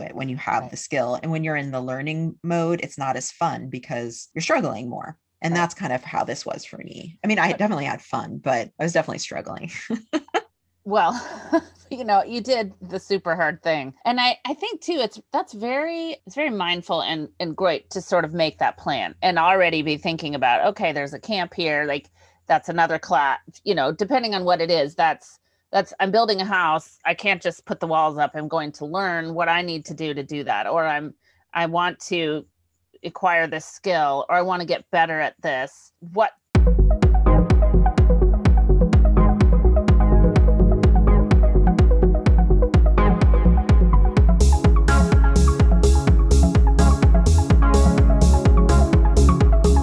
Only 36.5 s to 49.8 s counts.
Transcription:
<<
  \new Staff \with { instrumentName = "Synth arpeggio sound" } { \time 4/4 \key gis \minor \tempo 4 = 126 fis'16 b'16 fis'16 dis''16 fis'16 fis''16 fis'16 b'16 fis'16 dis''16 fis'16 fis''16 fis'16 b'16 fis'16 dis''16 | fis'16 fis''16 fis'16 b'16 fis'16 dis''16 fis'16 fis''16 fis'16 b'16 fis'16 dis''16 fis'16 fis''16 fis'16 b'16 | fis'16 b'16 fis'16 dis''16 fis'16 fis''16 fis'16 b'16 fis'16 dis''16 fis'16 fis''16 fis'16 b'16 fis'16 dis''16 | fis'16 fis''16 fis'16 b'16 fis'16 dis''16 fis'16 fis''16 fis'16 b'16 b'16 fis''16 gis'16 fis'16 b''16 fis''16 |
gis'16 e''16 gis'16 gis''16 gis'16 cis'''16 gis'16 e''16 gis'16 gis''16 gis'16 cis'''16 gis'16 e''16 gis'16 gis''16 | gis'16 cis'''16 gis'16 e''16 gis'16 gis''16 gis'16 cis'''16 gis'16 e''16 gis'16 gis''16 gis'16 cis'''16 gis'16 e''16 | gis'16 e''16 gis'16 gis''16 gis'16 cis'''16 gis'16 e''16 gis'16 gis''16 gis'16 cis'''16 gis'16 e''16 gis'16 gis''16 | }
  \new Staff \with { instrumentName = "Analog synth pad" } { \time 4/4 \key gis \minor << { b'1~ | b'1~ | b'1~ | b'1 |
gis'1~ | gis'1 | fis'1 | } \\ { <gis dis' fis'>1~ | <gis dis' fis'>1~ | <gis dis' fis'>1~ | <gis dis' fis'>1 |
<cis cis' e'>1~ | <cis cis' e'>1~ | <cis cis' e'>1 | } >> }
  \new Staff \with { instrumentName = "Analog polysynth" } { \clef bass \time 4/4 \key gis \minor r4. <gis, dis gis>16 r2 r16 | r4. <gis, dis gis>16 r4. <gis, dis gis>8.~ | <gis, dis gis>4. <gis, dis gis>16 r2 r16 | r4. <gis, dis gis>16 r2 r16 |
r4. <cis gis cis'>16 r2 r16 | r4. <cis gis cis'>16 r4. <cis gis cis'>8.~ | <cis gis cis'>4. <cis gis cis'>16 r2 r16 | }
  \new Staff \with { instrumentName = "Analog synth bass" } { \clef bass \time 4/4 \key gis \minor r8 gis,,8 r8 gis,,8 r8 gis,,8 r8 gis,,8 | r8 gis,,8 r8 gis,,8 r8 b,,8 r8 gis,,8 | r8 gis,,8 r8 gis,,8 r8 gis,,8 r8 gis,,8 | r8 gis,,8 r8 gis,,8 r8 b,,8 r8 gis,,8 |
r8 cis,8 r8 cis,8 r8 cis,8 r8 cis,8 | r8 cis,8 r8 cis,8 r8 e,8 r8 cis,8 | r8 cis,8 r8 cis,8 r8 cis,8 r8 cis,8 | }
  \new DrumStaff \with { instrumentName = "Drums" } \drummode { \time 4/4 bd16 cgl8. <cgl bd>8. cgl16 bd8 cgl8 bd16 cgl8. | <cgl bd>8. cgl16 bd8 cgl8 bd16 cgl8. <cgl bd>8. cgl16 | bd8 cgl8 bd16 cgl8. <cgl bd>8. cgl16 bd8 cgl8 | bd16 cgl8. <cgl bd>8. cgl16 bd8 cgl8 bd16 cgl8. |
bd16 cgl16 hho8 <cgl bd>8 hho16 cgl16 bd8 <cgl hho>8 bd16 cgl16 hho8 | <cgl bd>8 hho16 cgl16 bd8 <cgl hho>8 bd16 cgl16 hho8 <cgl bd>8 hho16 cgl16 | bd8 <cgl hho>8 bd16 cgl16 hho8 <cgl bd>8 hho16 cgl16 bd8 <cgl hho>8 | }
>>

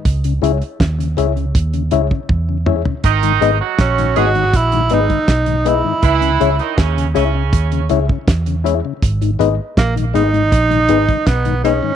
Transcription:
<<
  \new Staff \with { instrumentName = "Reed electric piano" } { \time 4/4 \key gis \minor \tempo 4 = 80 r8 <e' gis' cis'' e''>8 r8 <e' gis' cis'' e''>8 r8 <e' gis' cis'' e''>8 r8 <e' gis' cis'' e''>8 | r8 <dis' gis' b' dis''>8 r8 <dis' gis' b' dis''>8 r8 <dis' gis' b' dis''>8 r8 <dis' gis' b' dis''>8 | r8 <e' gis' cis'' e''>8 r8 <e' gis' cis'' e''>8 r8 <e' gis' cis'' e''>8 r8 <e' gis' cis'' e''>8 | r8 <dis' gis' b' dis''>8 r8 <dis' gis' b' dis''>8 r8 <dis' gis' b' dis''>8 r8 <dis' gis' b' dis''>8 | }
  \new Staff \with { instrumentName = "Tenor saxophone" } { \time 4/4 \key gis \minor r1 | r4 cis'8 fis'8 e'8 dis'4 e'8~ | e'4 r2. | r4 ais8 dis'4. b8 cis'8 | }
  \new Staff \with { instrumentName = "Horn section" } { \time 4/4 \key gis \minor r1 | <dis dis'>8. <fis fis'>8. <gis gis'>16 r2 r16 | <e e'>8. <dis dis'>16 <cis cis'>8 <cis cis'>4 r4. | r1 | }
  \new Staff \with { instrumentName = "Tonewheel organ" } { \time 4/4 \key gis \minor r8 <gis cis' e'>8 r8 <gis cis' e'>8 r8 <gis cis' e'>8 r8 <gis cis' e'>8 | r8 <gis b dis'>8 r8 <gis b dis'>8 r8 <gis b dis'>8 r8 <gis b dis'>8 | r8 <gis cis' e'>8 r8 <gis cis' e'>8 r8 <gis cis' e'>8 r8 <gis cis' e'>8 | r8 <gis b dis'>8 r8 <gis b dis'>8 r8 <gis b dis'>8 r8 <gis b dis'>8 | }
  \new Staff \with { instrumentName = "Tonewheel organ" } { \clef bass \time 4/4 \key gis \minor r16 cis16 r8. cis16 r16 cis16 r16 cis16 r16 cis16 r16 cis16 r16 cis16 | r16 <gis, dis>16 r8. <gis, dis>16 r16 <gis, dis>16 r16 <gis, dis>16 r16 <gis, dis>16 r16 <gis, dis>16 r16 <gis, dis>16 | r16 cis16 r8. cis16 r16 cis16 r16 cis16 r16 cis16 r16 cis16 r16 cis16 | r16 <gis, dis>16 r8. <gis, dis>16 r16 <gis, dis>16 r16 <gis, dis>16 r16 <gis, dis>16 r16 <gis, dis>16 r16 <gis, dis>16 | }
  \new Staff \with { instrumentName = "Fingered electric bass" } { \clef bass \time 4/4 \key gis \minor cis,8 cis,16 r16 dis,8 cis,8 dis,8 cis,16 r16 e,8. r16 | gis,,8 gis,,16 r16 ais,,8 gis,,8 ais,,8 gis,,16 r16 b,,8. r16 | cis,8 cis,16 r16 dis,8 cis,8 dis,8 cis,16 r16 e,8. r16 | gis,,8 gis,,16 r16 ais,,8 gis,,8 ais,,8 gis,,16 r16 b,,8. r16 | }
  \new DrumStaff \with { instrumentName = "Drums" } \drummode { \time 4/4 <hh bd>16 hh16 hh16 hh16 <hh bd sn>16 hh16 hh16 hh16 <hh bd>16 hh16 hh16 bd16 <bd tommh>8 toml16 tomfh16 | <hh bd>16 hh16 hh8 <hh bd sn>16 hh16 hh16 hh16 <hh bd>16 hh16 hh16 <hh bd>16 <hh bd sn>16 hh16 hh8 | <hh bd>16 hh16 hh16 hh16 <hh bd sn>16 hh16 hh8 <hh bd>16 hh16 hh16 bd16 <hh bd sn>16 hh16 hh8 | <hh bd>16 hh16 hh8 <hh bd sn>16 hh16 hh16 hh16 <hh bd>16 hh16 hh16 <hh bd>16 <hh bd sn>16 hh16 hh8 | }
>>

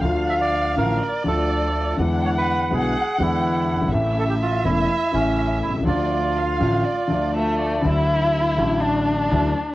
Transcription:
<<
  \new Staff \with { instrumentName = "Violin section" } { \time 4/4 \key d \minor \tempo 4 = 123 << { f''2 d''2 | fis''1 | e''1 | d''4 f''4 d''4 e''8 d''8 |
\key d \major r1 | } \\ { r1 | r1 | r1 | r2. a4 |
e'2 d'2 | } >> }
  \new Staff \with { instrumentName = "Bandoneon" } { \time 4/4 \key d \minor r8 e''16 d''8. bes'4 a'4. | r8 cis''16 b'8. gis'4 e'4. | r8 a'16 g'16 f'8 e'4 cis'4 e'8 | f'2. r4 |
\key d \major r1 | }
  \new Staff \with { instrumentName = "String section" } { \time 4/4 \key d \minor <a d' f'>4. <a d' f'>8 r8 <a d' f'>4. | <gis d' e'>4. <gis d' e'>8 r8 <gis d' e'>4. | <a cis' e'>4. <a cis' e'>8 r8 <a cis' e'>4. | <a d' f'>4. <a d' f'>8 r8 <a d' f'>4. |
\key d \major r1 | }
  \new Staff \with { instrumentName = "Grand piano" } { \clef bass \time 4/4 \key d \minor << { <d, d f a f'>4. <a,, a, d f a f'>8 r8 <d, d f a f'>4. | <e, d e gis b e'>4. <b,, b, d gis b e'>8 r8 <e, d e gis b e'>4. | <a,, a, cis e a e'>4. <e,, e, cis e a e'>8 r8 <a,, a, cis e a e'>4. | <d, d f a f'>4. <a,, a, d f a f'>8 r8 <d, d f a f'>4. |
\key d \major <d, d fis a e'>4. <a,, a, d fis a e'>4. <d, d fis a e'>8 r8 | } \\ { r1 | r2. r8 r32 fis,,32 g,,32 gis,,32 | r2. r8 r32 b,,32 c,32 cis,32 | r1 |
r1 | } >> }
  \new Staff \with { instrumentName = "Upright bass" } { \clef bass \time 4/4 \key d \minor d,4~ d,16. r32 a,,16. r8 r32 d,4~ d,16. r32 | e,4~ e,16. r32 b,,16. r8 r32 e,4~ e,32 fis,,32 g,,32 gis,,32 | a,,4~ a,,16. r32 e,,16. r8 r32 a,,4~ a,,32 b,,32 c,32 cis,32 | d,4~ d,16. r32 a,,16. r2 r32 |
\key d \major d,4~ d,16. r32 a,,4~ a,,16. r32 d,16. r8 r32 | }
>>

